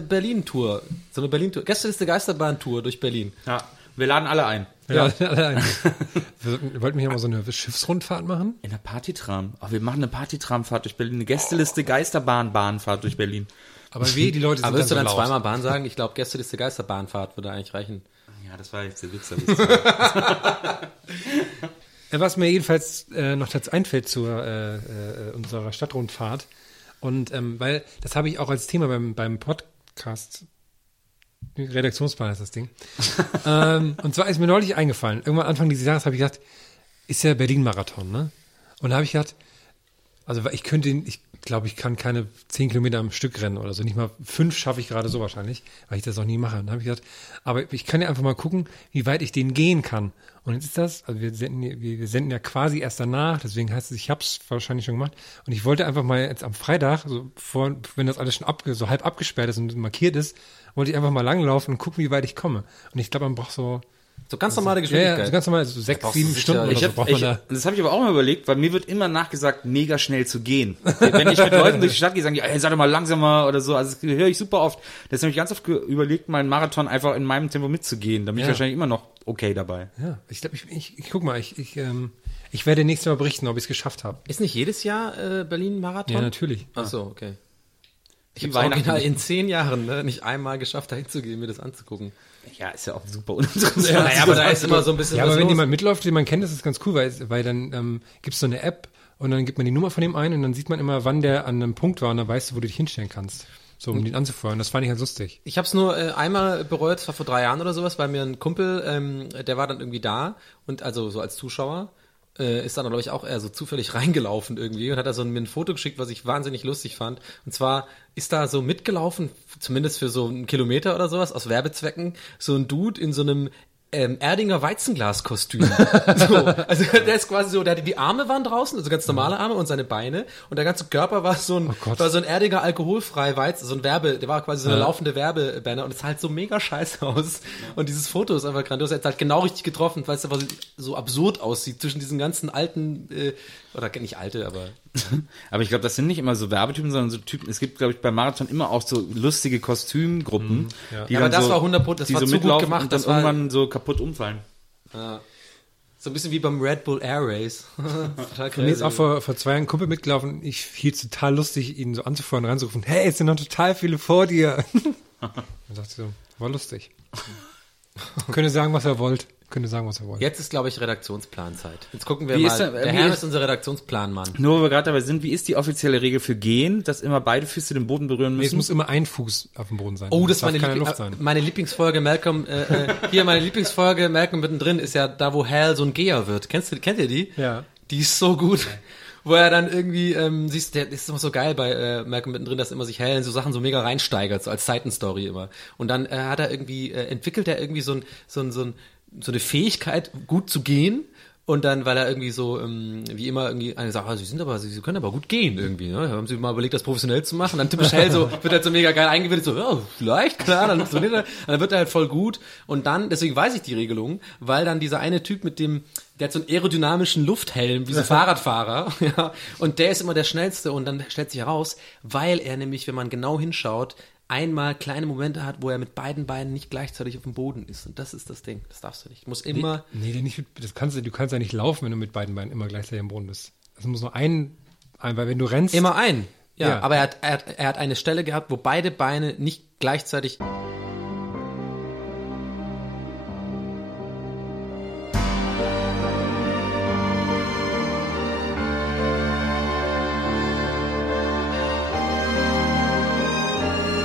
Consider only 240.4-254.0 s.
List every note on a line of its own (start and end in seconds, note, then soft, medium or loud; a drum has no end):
240.41 241.34 G1 medium
240.41 241.35 G1 medium
240.41 241.32 G2 medium
240.41 241.35 G2 soft
240.41 241.33 G3 medium
240.41 241.33 G4 soft
240.41 241.32 B4 soft
240.41 241.35 F5 medium
240.41 241.31 B5 medium
240.64 241.01 G4 soft
240.86 241.25 F4 soft
241.10 241.35 G3 soft
241.34 243.25 C2 medium
241.34 244.89 C2 soft
241.34 244.90 C2 soft
241.34 244.89 C3 soft
241.34 242.78 C3 medium
241.34 244.90 G3 medium
241.34 244.90 G4 soft
241.34 244.66 C5 soft
241.34 244.65 D#5 soft
241.34 244.65 C6 medium
241.58 241.98 G4 soft
241.83 242.23 D#4 soft
242.08 242.48 G3 soft
242.31 242.71 G4 soft
242.57 242.96 D#4 soft
242.80 243.05 D4 soft
243.05 243.43 D#4 soft
243.28 243.66 G2 soft
243.52 243.90 G4 soft
243.75 244.13 D#4 soft
244.00 244.37 G3 soft
244.23 244.60 G4 soft
244.47 244.84 D#4 soft
244.68 244.92 D4 soft
244.68 245.10 F5 medium
244.93 245.15 D#4 soft
245.13 247.68 G1 medium
245.13 247.73 G1 medium
245.13 246.39 G2 medium
245.13 247.67 G2 medium
245.13 245.57 G2 medium
245.13 248.52 A#3 medium
245.13 245.54 C4 medium
245.13 245.96 D4 medium
245.13 248.52 D4 medium
245.13 245.97 G4 medium
245.13 248.52 D5 medium
245.13 245.97 D5 medium
245.13 246.43 G5 loud
245.13 248.52 A#5 medium
245.13 concert bass drum medium
245.13 crash medium
245.57 245.97 G3 medium
245.57 246.85 A#3 medium
245.57 245.98 D4 medium
245.57 245.98 A#4 medium
246.00 246.40 G3 medium
246.00 246.40 D4 medium
246.00 246.43 D#4 medium
246.00 246.84 A#4 medium
246.00 246.40 A#4 medium
246.00 246.86 C5 medium
246.43 246.82 G3 medium
246.43 247.72 D4 medium
246.43 246.83 D4 medium
246.43 246.83 A#4 medium
246.43 246.85 A#5 medium
246.85 247.28 D2 medium
246.85 248.56 G3 medium
246.85 247.71 A#4 medium
246.85 248.14 C6 loud
247.28 247.68 G3 medium
247.28 247.69 D4 medium
247.28 247.68 A#4 medium
247.28 247.70 C5 medium
247.71 248.56 D#2 medium
247.71 248.57 D#2 medium
247.71 248.11 G3 medium
247.71 248.56 C4 medium
247.71 248.11 D4 medium
247.71 248.13 A4 medium
247.71 248.11 A#4 medium
247.71 248.54 D5 medium
248.13 248.53 G3 medium
248.13 248.53 D4 medium
248.13 248.56 G4 medium
248.13 248.53 A#4 medium
248.13 248.56 A#5 loud
248.55 251.91 D2 medium
248.55 251.92 D2 medium
248.55 248.97 D2 medium
248.55 250.20 A3 medium
248.55 251.75 A3 medium
248.55 249.39 D4 medium
248.55 251.75 D4 medium
248.55 249.38 F#4 medium
248.55 253.27 C5 medium
248.55 251.61 C5 medium
248.55 250.20 D5 medium
248.55 251.03 F#5 loud
248.55 251.62 A6 medium
248.98 249.36 A3 medium
248.98 249.36 D4 medium
248.98 249.36 C5 medium
249.39 249.78 A3 medium
249.39 249.78 D4 medium
249.39 249.80 F#4 medium
249.39 251.04 F#4 medium
249.39 249.78 C5 medium
249.81 250.20 A3 medium
249.81 250.20 D4 medium
249.81 251.05 A4 medium
249.81 250.20 C5 medium
250.23 250.64 A2 medium
250.23 251.06 A3 medium
250.23 251.05 D5 medium
250.66 251.03 A3 medium
250.66 251.04 D4 medium
250.66 251.04 C5 medium
251.06 251.46 A3 medium
251.06 251.92 D4 medium
251.06 251.47 D4 medium
251.06 251.90 F#4 medium
251.06 251.89 A4 medium
251.06 251.47 C5 medium
251.49 251.88 A3 medium
251.49 251.89 D4 medium
251.49 251.90 C5 medium
251.49 251.89 C5 medium
251.49 251.89 A#5 loud
251.92 253.55 D#2 medium
251.92 253.42 D#2 medium
251.92 253.56 D#2 loud
251.92 252.32 D#2 loud
251.92 253.56 G3 medium
251.92 253.56 C4 medium
251.92 253.56 D#4 medium
251.92 252.73 G4 medium
251.92 252.74 C5 medium
251.92 253.55 C5 medium
251.92 252.73 D#5 medium
251.92 253.16 C6 loud
251.92 253.56 G6 medium
252.36 252.71 G3 medium
252.36 252.72 C4 medium
252.36 252.72 C5 medium
252.74 253.12 G3 medium
252.74 253.13 C4 medium
252.74 253.15 G4 medium
252.74 253.59 A#4 medium
252.74 253.13 C5 medium
252.74 253.57 D#5 medium
253.15 253.56 G3 medium
253.15 253.56 C4 medium
253.15 254.04 G#4 medium
253.15 253.56 C5 medium
253.15 253.59 D#6 loud
253.58 254.04 F1 medium
253.58 254.04 F2 medium
253.58 254.02 F2 medium
253.58 254.04 G#3 medium
253.58 254.02 A#3 medium
253.58 254.04 D4 medium
253.58 254.04 G#4 medium
253.58 254.04 D5 medium
253.58 254.04 F6 loud
253.58 254.04 G#6 medium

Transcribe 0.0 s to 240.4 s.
äh, Berlin-Tour, so eine Berlin-Tour. Gestern ist eine Geisterbahn-Tour durch Berlin. Ja, wir laden alle ein. Ja, allein. wir wollten wir hier mal so eine Schiffsrundfahrt machen. In der Partytram. Oh, wir machen eine Partytramfahrt durch Berlin, eine Gästeliste Geisterbahn-Bahnfahrt durch Berlin. Aber weh, die Leute sind Aber willst du dann dann so laut. zweimal Bahn sagen? Ich glaube, gestern ist die Geisterbahnfahrt, würde eigentlich reichen. Ja, das war jetzt der Witz. Was mir jedenfalls äh, noch dazu einfällt zur äh, äh, unserer Stadtrundfahrt und ähm, weil das habe ich auch als Thema beim beim Podcast Redaktionsplan ist das Ding. ähm, und zwar ist mir neulich eingefallen. Irgendwann Anfang dieses Jahres habe ich gesagt, ist ja Berlin Marathon, ne? Und da habe ich gedacht, also ich könnte, ich glaube, ich kann keine zehn Kilometer am Stück rennen oder so. Nicht mal fünf schaffe ich gerade so wahrscheinlich, weil ich das auch nie mache. Und dann habe ich gedacht, aber ich kann ja einfach mal gucken, wie weit ich den gehen kann. Und jetzt ist das, also wir senden, wir, senden ja quasi erst danach, deswegen heißt es, ich habe es wahrscheinlich schon gemacht. Und ich wollte einfach mal jetzt am Freitag, so vor, wenn das alles schon ab, so halb abgesperrt ist und markiert ist, wollte ich einfach mal langlaufen und gucken, wie weit ich komme. Und ich glaube, man braucht so, So ganz normale ja, ja, Geschwindigkeit. so ganz normal, so sechs, sieben Stunden oder Ich so hab, braucht ich, man da. das habe ich aber auch mal überlegt, weil mir wird immer nachgesagt, mega schnell zu gehen. Wenn ich mit Leuten durch die Stadt gehe, sagen die, ey, sei doch mal langsamer oder so. Also das höre ich super oft. Das habe ich ganz oft überlegt, mal einen Marathon einfach in meinem Tempo mitzugehen. Da bin ich Ja. wahrscheinlich immer noch okay dabei. Ja, ich glaube, ich, ich, ich guck mal, ich, ich, ähm, ich werde nächstes Mal berichten, ob ich es geschafft habe. Ist nicht jedes Jahr äh, Berlin-Marathon? Ja, natürlich. Ach so, okay. Ich habe original in zehn Jahren ne, nicht einmal geschafft, da hinzugehen, mir das anzugucken. Ja, ist ja auch super uninteressant. naja, aber da ist immer so ein bisschen Ja, aber was wenn los. jemand mitläuft, den man kennt, das ist ganz cool, weil, weil dann ähm, gibt's so eine App und dann gibt man die Nummer von dem ein und dann sieht man immer, wann der an einem Punkt war und dann weißt du, wo du dich hinstellen kannst. So, um den anzufeuern. Das fand ich halt lustig. Ich habe es nur äh, einmal bereut, das war vor drei Jahren oder sowas, weil mir ein Kumpel, ähm, der war dann irgendwie da und also so als Zuschauer, äh, ist dann glaube ich auch eher so zufällig reingelaufen irgendwie und hat da so ein, mir ein Foto geschickt, was ich wahnsinnig lustig fand. Und zwar ist da so mitgelaufen, zumindest für so einen Kilometer oder sowas, aus Werbezwecken, so ein Dude in so einem ähm, Erdinger Weizenglas-Kostüm. so, also der ist quasi so, der hatte die Arme waren draußen, also ganz normale Arme und seine Beine und der ganze Körper war so ein, Gott. war so ein Erdinger alkoholfrei Weizen, so ein Werbe, der war quasi so eine laufende Werbebanner und es sah halt so mega scheiße aus. Und dieses Foto ist einfach grandios, er hat halt genau richtig getroffen, weil es einfach so absurd aussieht zwischen diesen ganzen alten, äh, oder nicht alte, aber Aber ich glaube, das sind nicht immer so Werbetypen, sondern so Typen. Es gibt, glaube ich, beim Marathon immer auch so lustige Kostümgruppen. die Ja, aber das so, war 100 das die war so zu gut mitlaufen gemacht, und dann das war- irgendwann so kaputt umfallen. so ein bisschen wie beim Red Bull Air Race. Total Mir ist auch vor, vor zwei Jahren ein Kumpel mitgelaufen. Ich hielt es total lustig, ihn so anzufeuern und reinzurufen, hey, es sind noch total viele vor dir. Dann dachte ich so, war lustig. Könnt ihr sagen, was er wollt. Könnt ihr sagen, was er wollt. Jetzt ist, glaube ich, Redaktionsplanzeit. Jetzt gucken wir Wie mal. ist der- der wie Herr ist- ist unser Redaktionsplanmann. Nur, wo wir gerade dabei sind, wie ist die offizielle Regel für Gehen, dass immer beide Füße den Boden berühren Nee, es müssen? muss immer ein Fuß auf dem Boden sein. Oh, das ist darf meine, Luft sein. äh, meine Lieblingsfolge Malcolm. Äh, äh, hier meine Lieblingsfolge Malcolm mittendrin ist ja da, wo Hal so ein Geher wird. Kennst du, kennt ihr die? Ja. Die ist so gut. wo er dann irgendwie, ähm, siehst, der ist immer so geil bei äh, Malcolm mittendrin, dass immer sich Helen so Sachen so mega reinsteigert, so als Seitenstory immer. Und dann äh, hat er irgendwie, äh, entwickelt er irgendwie so ein, so ein, so ein, so eine Fähigkeit, gut zu gehen. Und dann, weil er irgendwie so, ähm, wie immer, irgendwie eine sagt, ah, sie sind aber, sie, sie können aber gut gehen irgendwie. Ne? Haben sie mal überlegt, das professionell zu machen? Dann typisch hell so, wird halt so mega geil eingebildet, so, ja, vielleicht, klar, dann funktioniert er. Dann wird er halt voll gut. Und dann, deswegen weiß ich die Regelung, weil dann dieser eine Typ mit dem, der hat so einen aerodynamischen Lufthelm, wie so Fahrradfahrer, ja, und der ist immer der schnellste und dann stellt sich heraus, weil er nämlich, wenn man genau hinschaut, einmal kleine Momente hat, wo er mit beiden Beinen nicht gleichzeitig auf dem Boden ist. Und das ist das Ding. Das darfst du nicht. Du musst immer. Nee, nee, nicht, das kannst du, du kannst ja nicht laufen, wenn du mit beiden Beinen immer gleichzeitig am Boden bist. Es muss nur ein, ein, weil wenn du rennst. Immer ein. Ja, Ja. aber er hat, er, hat, er hat eine Stelle gehabt, wo beide Beine nicht gleichzeitig